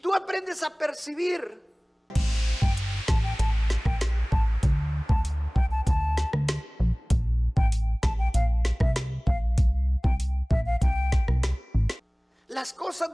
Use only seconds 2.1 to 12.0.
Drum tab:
CC |x---------------|----------------|----------------|----------------|
HH |x---x---x---x---|x---x---x---x---|x---x---x---x---|x---x---x---x---|
SD |------o---oro---|----------oro---|------o---oro---|----------oro--o|
BD |o--o--o----o--o-|o--o--o-o-------|o--o--o----o--o-|o--o--o-o-o-----|